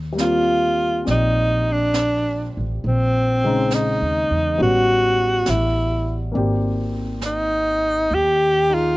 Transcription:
Already playing: upright bass D#2
0.12 grand piano G3 A#3
0.18 grand piano C4, alto saxophone F4, snare, hi-hat pedal
0.24 grand piano F4
1.05 upright bass A#1, grand piano C4 G4 D5, brush sweep, snare
1.11 alto saxophone D#4
1.72 alto saxophone D4
1.94 snare, hi-hat pedal
2.57 upright bass A1
2.82 upright bass A#1, brush sweep
2.87 alto saxophone C4
3.44 grand piano C#3 G#3 C4 D#4
3.71 snare, hi-hat pedal
3.75 alto saxophone D#4
4.02 upright bass D#2
4.31 upright bass E2
4.58 upright bass A1, grand piano G3 B3 C#4 F#4, brush sweep
4.62 alto saxophone F#4
5.46 upright bass A1, snare, hi-hat pedal
5.50 alto saxophone E4
6.32 upright bass G#1, grand piano A#3 C4 D5, brush sweep
6.37 grand piano G4
7.21 snare, hi-hat pedal
7.26 alto saxophone D#4
8.09 upright bass D#2, brush sweep
8.15 alto saxophone G4
8.70 grand piano D#4 G#4
8.74 alto saxophone F4

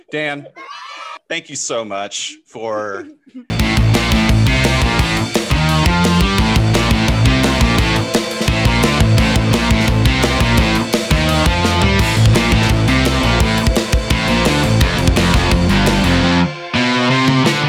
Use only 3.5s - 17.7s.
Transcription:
3.59 fingered electric bass A1, distorted electric guitar A2, kick, crash
3.77 fingered electric bass A1, distorted electric guitar A2, kick, crash
3.94 fingered electric bass A#1, distorted electric guitar A#2, snare, crash
4.11 fingered electric bass A1, distorted electric guitar A2, kick, snare, crash
4.28 fingered electric bass A1, distorted electric guitar A2, kick, crash
4.46 fingered electric bass C2, distorted electric guitar C3, kick, crash
4.64 snare, crash
4.82 fingered electric bass A#1, distorted electric guitar A#2, kick, crash
4.99 fingered electric bass A1, distorted electric guitar A2, kick, crash
5.17 crash
5.34 snare, crash
5.51 fingered electric bass D#2, distorted electric guitar D#3, kick
5.69 crash
5.85 fingered electric bass F2, distorted electric guitar F3, kick, crash
6.04 snare, crash
6.21 fingered electric bass G2, distorted electric guitar G3, kick, crash
6.38 fingered electric bass A1, distorted electric guitar A2, string section A3 B4 C5 E5, kick, crash
6.56 fingered electric bass A1, distorted electric guitar A2, kick, crash
6.74 fingered electric bass A#1, distorted electric guitar A#2, snare, crash
6.90 fingered electric bass A1, distorted electric guitar A2, kick, crash
7.08 fingered electric bass A1, distorted electric guitar A2, kick, crash
7.26 fingered electric bass C2, distorted electric guitar C3, kick, crash
7.43 snare, crash
7.61 fingered electric bass A#1, distorted electric guitar A#2, kick, crash
7.78 fingered electric bass A1, distorted electric guitar A2, kick, crash
7.96 crash
8.14 snare, crash
8.31 crash
8.40 snare
8.47 fingered electric bass A1, distorted electric guitar A2, kick, crash
8.65 fingered electric bass A#1, distorted electric guitar A#2, kick, crash
8.83 fingered electric bass D2, distorted electric guitar D3, snare, crash
9.00 fingered electric bass A1, distorted electric guitar A2, kick, crash
9.17 fingered electric bass A1, distorted electric guitar A2, kick, crash
9.35 fingered electric bass A1, distorted electric guitar A2, kick, crash
9.52 fingered electric bass A#1, distorted electric guitar A#2, snare, crash
9.70 fingered electric bass A1, distorted electric guitar A2, kick, crash
9.80 snare
9.88 fingered electric bass A1, distorted electric guitar A2, kick, crash
10.05 fingered electric bass C2, distorted electric guitar C3, kick, crash
10.22 snare, crash
10.40 fingered electric bass A#1, distorted electric guitar A#2, kick, crash
10.57 fingered electric bass A1, distorted electric guitar A2, kick, crash
10.75 crash
10.93 snare, crash
11.11 fingered electric bass D#2, distorted electric guitar D#3, kick, snare, crash
11.29 crash
11.46 fingered electric bass F2, distorted electric guitar F3, kick, crash
11.65 snare
11.81 fingered electric bass G2, distorted electric guitar G3, floor tom
11.99 fingered electric bass A1, distorted electric guitar A2, string section A3 E4 B4 C5, kick, crash
12.16 fingered electric bass A1, distorted electric guitar A2, crash
12.26 kick
12.34 fingered electric bass A#1, distorted electric guitar A#2, snare, crash
12.52 fingered electric bass A1, distorted electric guitar A2, kick, crash
12.62 snare
12.69 fingered electric bass A1, distorted electric guitar A2, kick, crash
12.87 fingered electric bass C2, distorted electric guitar C3, crash
13.05 snare, crash
13.22 fingered electric bass A#1, distorted electric guitar A#2, crash
13.40 fingered electric bass A1, distorted electric guitar A2, kick, crash
13.58 crash
13.67 kick
13.75 snare, crash
13.92 kick, crash
14.10 fingered electric bass A1, distorted electric guitar A2, kick, crash
14.28 fingered electric bass A#1, distorted electric guitar A#2, crash
14.45 fingered electric bass D2, distorted electric guitar D3, snare, crash
14.63 fingered electric bass A1, distorted electric guitar A2, crash
14.81 fingered electric bass F1, distorted electric guitar F2, string section F4, kick, crash
14.98 fingered electric bass F1, distorted electric guitar F2, crash
15.07 kick
15.16 fingered electric bass F1, distorted electric guitar F2, snare, crash
15.34 fingered electric bass F1, distorted electric guitar F2, kick, snare, crash
15.51 fingered electric bass F1, distorted electric guitar F2, kick, crash
15.69 fingered electric bass G1, distorted electric guitar G2, crash
15.86 snare, crash
16.04 fingered electric bass F1, distorted electric guitar F2, crash
16.21 distorted electric guitar F2
16.74 distorted electric guitar B2
17.11 distorted electric guitar C3
17.28 high tom
17.44 distorted electric guitar D3, snare
17.62 distorted electric guitar B3 D4, string section D4 G4 B4 G5

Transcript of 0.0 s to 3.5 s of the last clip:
Dan, thank you so much for